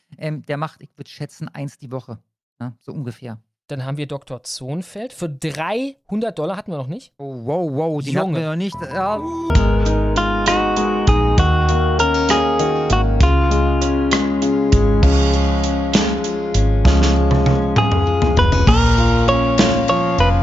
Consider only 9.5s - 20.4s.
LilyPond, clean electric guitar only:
\new Staff \with { instrumentName = "Clean electric guitar" } { \time 6/8 \key cis \mixolydian \tempo 4. = 66 ais'4 eis'8 fis'4 gis'8 | fis'4 ais'8 gis'4 fis'8 | eis'2~ eis'8 r8 | r2. |
r4. gis'4 b'8 | ais'4 cis''4 cis''8 b'8 | }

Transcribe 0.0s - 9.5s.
Ähm, der macht, ich würde schätzen, eins die Woche. Ja, so ungefähr. Dann haben wir Dr. Zonfeld. Für 300 Dollar hatten wir noch nicht. Oh, wow, wow, den Junge. hatten wir noch nicht.